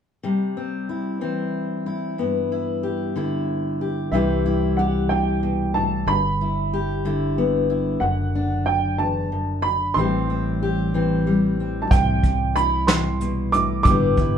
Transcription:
0.23 1.21 C3 medium
0.23 2.19 G3 soft
0.57 1.20 C4 soft
0.89 1.86 E4 soft
1.21 3.15 E3 soft
1.21 2.15 C4 soft
1.86 2.51 E4 soft
2.18 4.09 G2 soft
2.18 4.10 B3 soft
2.52 3.15 E4 soft
2.83 3.80 G4 soft
3.16 4.13 D3 medium
3.16 4.10 E4 soft
3.81 4.09 G4 soft
4.12 6.03 C2 medium
4.12 5.09 C3 medium
4.12 6.04 E3 soft
4.12 7.38 G3 soft
4.12 4.45 E4 soft
4.12 4.79 G4 soft
4.12 4.79 E5 medium
4.46 6.04 E4 soft
4.77 6.04 G4 medium
4.77 5.11 F#5 medium
5.09 5.42 C3 medium
5.09 5.77 G5 medium
5.43 5.75 B2 medium
5.74 6.08 A2 soft
5.74 6.08 A5 medium
6.07 7.98 G1 medium
6.07 7.99 G2 medium
6.07 7.33 B5 medium
6.41 7.04 E4 soft
6.73 7.99 G4 medium
7.05 9.97 D3 medium
7.05 7.69 E4 medium
7.38 7.99 B3 soft
7.70 7.98 E4 soft
8.00 9.92 F#1 medium
8.00 8.99 F#2 medium
8.00 8.68 F#5 medium
8.35 9.93 D4 soft
8.66 9.00 G5 medium
8.98 9.32 E2 medium
8.98 9.60 A5 medium
9.32 9.64 F#2 medium
9.62 9.97 B5 medium
9.94 11.87 A1 medium
9.94 11.91 A2 medium
9.94 10.94 E3 medium
9.94 11.27 G3 soft
9.94 11.21 C6 medium
9.99 10.30 C4 medium
9.99 10.62 G4 medium
10.30 10.95 C4 soft
10.62 12.57 G4 medium
10.94 13.87 E3 medium
10.94 11.59 C4 soft
11.27 13.86 G3 soft
11.60 11.88 C4 soft
11.82 11.90 A5 medium
11.91 13.82 C2 medium
11.91 12.87 C3 medium
11.91 12.52 G5 medium
11.91 kick loud
11.91 closed hi-hat medium
12.23 kick medium
12.23 closed hi-hat soft
12.56 13.86 E4 medium
12.56 12.86 B5 medium
12.56 closed hi-hat soft
12.87 13.21 C3 medium
12.87 13.55 C6 medium
12.87 snare medium
12.87 closed hi-hat medium
13.21 13.53 B2 medium
13.21 closed hi-hat soft
13.52 13.86 A2 soft
13.52 13.82 D6 medium
13.52 closed hi-hat soft
13.83 14.37 G1 medium
13.83 14.37 G2 medium
13.83 14.37 D6 medium
13.83 kick medium
13.83 closed hi-hat medium
13.87 14.37 D3 medium
13.87 14.37 B3 medium
13.87 14.18 E4 medium
13.87 14.37 G4 medium
14.17 14.37 E4 soft
14.17 kick medium
14.17 closed hi-hat soft

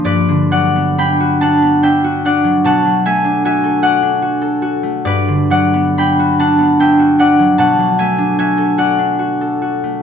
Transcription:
0.00 1.22 G3 soft
0.00 0.97 D4 medium
0.04 2.67 G2 medium
0.04 3.96 B4 medium
0.04 0.52 D5 medium
0.29 2.67 D3 medium
0.51 2.43 F#3 soft
0.51 2.25 D5 medium
0.51 1.41 F#5 medium
0.76 1.61 B3 medium
0.98 1.40 D4 medium
0.98 1.82 G5 medium
0.98 4.88 B5 medium
1.20 2.03 F#4 medium
1.41 1.82 D4 medium
1.41 2.24 F#5 medium
1.41 2.11 A5 medium
1.62 5.52 B3 medium
1.83 2.24 D4 medium
1.83 2.68 E5 medium
1.83 2.68 G5 medium
2.04 3.44 F#4 medium
2.25 3.23 D4 medium
2.25 3.82 D5 medium
2.25 2.65 F#5 medium
2.44 2.84 F#3 medium
2.64 5.09 B2 medium
2.64 3.81 F#5 medium
2.64 5.09 A5 loud
2.85 5.49 F#3 medium
3.05 4.82 A3 soft
3.05 3.45 E5 medium
3.05 3.44 G#5 loud
3.25 4.01 D4 medium
3.45 3.81 F#4 medium
3.45 5.10 E5 medium
3.45 5.10 G#5 medium
3.64 4.40 A4 medium
3.82 4.21 F#4 medium
3.82 5.04 D5 medium
3.82 5.50 F#5 medium
4.03 5.96 D4 medium
4.22 4.61 F#4 medium
4.42 5.09 A4 medium
4.62 6.18 F#4 medium
4.83 5.09 A3 medium
5.05 7.63 G2 medium
5.05 8.97 B4 medium
5.05 5.50 D5 loud
5.28 7.63 D3 medium
5.50 7.38 F#3 medium
5.50 7.19 D5 medium
5.50 6.39 F#5 medium
5.74 6.57 B3 medium
5.97 6.38 D4 medium
5.97 6.79 G5 medium
5.97 9.88 B5 loud
6.19 6.98 F#4 medium
6.39 6.79 D4 medium
6.39 7.18 F#5 medium
6.39 7.07 A5 loud
6.59 10.02 B3 medium
6.79 7.18 D4 medium
6.79 7.63 E5 medium
6.79 7.62 G5 loud
6.99 8.38 F#4 medium
7.18 8.17 D4 medium
7.18 8.78 D5 medium
7.18 7.58 F#5 medium
7.39 7.78 F#3 soft
7.58 10.02 B2 medium
7.58 8.77 F#5 medium
7.58 10.02 A5 loud
7.79 10.02 F#3 medium
7.98 9.82 A3 soft
7.98 8.38 E5 medium
7.98 8.37 G#5 medium
8.18 8.97 D4 medium
8.39 8.77 F#4 medium
8.39 10.02 E5 medium
8.39 10.02 G#5 medium
8.58 9.40 A4 medium
8.78 9.18 F#4 medium
8.78 10.02 D5 medium
8.78 10.02 F#5 medium
8.99 10.02 D4 medium
9.19 9.60 F#4 medium
9.41 10.02 A4 medium
9.62 10.02 F#4 medium
9.84 10.02 A3 soft

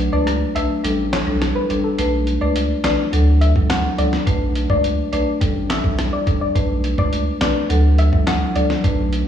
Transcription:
0.12 0.39 C#2 medium
0.12 0.52 A3 medium
0.12 0.52 D4 medium
0.12 0.52 B4 medium
0.12 0.21 D5 medium
0.27 cross-stick medium
0.27 closed hi-hat medium
0.55 0.69 B1 medium
0.55 0.82 A3 medium
0.55 0.82 D4 medium
0.55 0.82 B4 medium
0.55 0.64 E5 medium
0.55 closed hi-hat medium
0.84 1.23 A1 loud
0.84 1.23 G3 medium
0.84 1.24 D4 medium
0.84 1.24 A4 loud
0.84 closed hi-hat medium
1.13 1.21 C#5 medium
1.13 snare loud
1.13 clap medium
1.13 closed hi-hat soft
1.27 1.53 B1 loud
1.27 1.66 G3 medium
1.27 1.67 D4 medium
1.27 1.67 A4 medium
1.42 cross-stick medium
1.42 snare medium
1.42 closed hi-hat medium
1.55 1.64 B4 medium
1.70 1.83 A1 medium
1.70 1.96 G3 medium
1.70 1.96 D4 medium
1.70 1.96 A4 medium
1.70 closed hi-hat soft
1.84 1.93 A4 medium
1.98 2.37 B1 loud
1.98 2.38 A3 loud
1.98 2.38 D4 medium
1.98 2.38 B4 loud
1.98 closed hi-hat medium
2.27 closed hi-hat soft
2.41 2.67 C#2 medium
2.41 2.81 A3 medium
2.41 2.81 D4 medium
2.41 2.81 B4 medium
2.41 2.50 D5 medium
2.56 closed hi-hat medium
2.84 2.97 B1 medium
2.84 3.10 A3 medium
2.84 3.11 D4 medium
2.84 3.11 B4 medium
2.84 2.93 D5 medium
2.84 snare loud
2.84 clap medium
2.84 closed hi-hat medium
3.13 3.52 D2 loud
3.13 3.52 F#3 medium
3.13 3.52 D4 medium
3.13 3.52 A4 loud
3.13 closed hi-hat medium
3.41 3.50 E5 medium
3.41 closed hi-hat soft
3.56 3.81 C#2 loud
3.56 3.95 F#3 medium
3.56 3.95 D4 medium
3.56 3.95 A4 medium
3.56 kick medium
3.70 3.78 F#5 medium
3.70 cross-stick medium
3.70 snare loud
3.70 clap loud
3.70 closed hi-hat medium
3.98 4.11 C#2 medium
3.98 4.25 F#3 medium
3.98 4.25 D4 medium
3.98 4.25 A4 medium
3.98 4.07 D5 medium
3.98 closed hi-hat soft
4.13 snare medium
4.27 4.66 B1 loud
4.27 4.66 A3 loud
4.27 4.66 D4 medium
4.27 4.67 B4 loud
4.27 kick loud
4.27 closed hi-hat medium
4.55 closed hi-hat soft
4.70 4.96 C#2 medium
4.70 5.09 A3 medium
4.70 5.09 D4 medium
4.70 5.10 B4 medium
4.70 4.78 D5 medium
4.70 kick medium
4.84 closed hi-hat medium
5.12 5.26 B1 medium
5.12 5.39 A3 medium
5.12 5.39 D4 medium
5.12 5.39 B4 medium
5.12 5.21 D5 medium
5.12 closed hi-hat medium
5.41 5.80 A1 loud
5.41 5.81 G3 medium
5.41 5.81 D4 medium
5.41 5.81 A4 loud
5.41 kick medium
5.41 closed hi-hat medium
5.70 5.78 E5 medium
5.70 snare loud
5.70 clap medium
5.70 closed hi-hat soft
5.84 6.10 B1 medium
5.84 6.23 G3 medium
5.84 6.24 D4 medium
5.84 6.24 A4 medium
5.84 kick medium
5.99 cross-stick loud
5.99 snare medium
5.99 closed hi-hat medium
6.13 6.21 D5 medium
6.27 6.40 A1 medium
6.27 6.53 G3 medium
6.27 6.53 D4 medium
6.27 6.53 A4 medium
6.27 kick loud
6.27 closed hi-hat soft
6.41 6.50 D5 medium
6.55 6.94 B1 loud
6.55 6.95 A3 loud
6.55 6.95 D4 medium
6.55 6.95 B4 loud
6.55 kick loud
6.55 closed hi-hat medium
6.84 closed hi-hat soft
6.98 7.24 C#2 medium
6.98 7.38 A3 medium
6.98 7.38 D4 medium
6.98 7.38 B4 medium
6.98 7.07 D5 medium
6.98 kick medium
7.13 closed hi-hat medium
7.41 7.54 B1 medium
7.41 7.68 A3 medium
7.41 7.68 D4 medium
7.41 7.68 B4 medium
7.41 7.50 D5 medium
7.41 snare loud
7.41 clap medium
7.41 closed hi-hat medium
7.70 8.09 D2 loud
7.70 8.09 F#3 medium
7.70 8.09 D4 medium
7.70 8.10 A4 loud
7.70 closed hi-hat medium
7.98 8.07 E5 medium
7.98 closed hi-hat soft
8.12 8.39 C#2 loud
8.12 8.52 F#3 medium
8.12 8.52 D4 medium
8.12 8.52 A4 medium
8.12 kick medium
8.27 8.36 F#5 medium
8.27 cross-stick loud
8.27 snare loud
8.27 clap loud
8.27 closed hi-hat medium
8.55 8.68 C#2 medium
8.55 8.82 F#3 medium
8.55 8.82 D4 medium
8.55 8.82 A4 medium
8.55 8.64 D5 medium
8.55 closed hi-hat soft
8.70 snare medium
8.84 9.23 B1 loud
8.84 9.24 A3 loud
8.84 9.24 D4 medium
8.84 9.24 B4 loud
8.84 kick loud
8.84 closed hi-hat medium
9.13 closed hi-hat soft

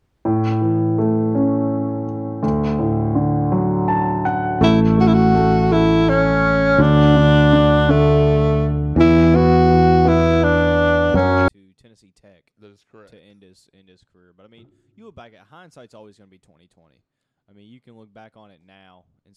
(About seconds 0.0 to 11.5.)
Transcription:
0.25 2.39 A2 soft
0.61 2.03 E3 soft
0.98 2.39 A3 soft
1.35 2.40 C#4 soft
2.43 4.57 D2 soft
2.79 4.21 A2 soft
3.15 4.57 D3 soft
3.52 4.58 F#3 soft
3.88 4.22 A5 soft
4.25 4.59 F#5 soft
4.61 6.76 A1 medium
4.61 4.96 A3 soft
4.61 4.79 E4 medium
4.98 5.33 A3 soft
4.98 5.09 F#4 medium
5.07 5.15 E4 medium
5.14 5.74 F#4 medium
5.35 5.70 A3 soft
5.72 6.77 A3 soft
5.72 6.11 E4 medium
6.09 6.83 C#4 medium
6.78 8.93 D2 medium
6.78 7.15 D3 soft
6.78 7.92 D4 medium
7.16 7.51 D3 soft
7.53 7.87 D3 soft
7.88 8.94 D3 soft
7.88 8.71 A3 medium
8.96 11.09 E2 medium
8.96 9.68 E3 medium
9.00 9.37 E4 medium
9.34 10.04 B3 soft
9.34 10.09 F#4 medium
9.70 11.10 E3 soft
10.05 11.11 B3 soft
10.05 10.45 E4 medium
10.43 11.15 D4 medium
11.14 11.48 F#2 medium
11.14 11.48 F#3 soft
11.14 11.48 C#4 medium

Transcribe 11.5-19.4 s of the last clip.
to Tennessee Tech That is correct. to end his end his career. But I mean, you look back at hindsight's always going to be twenty twenty. I mean, you can look back on it now and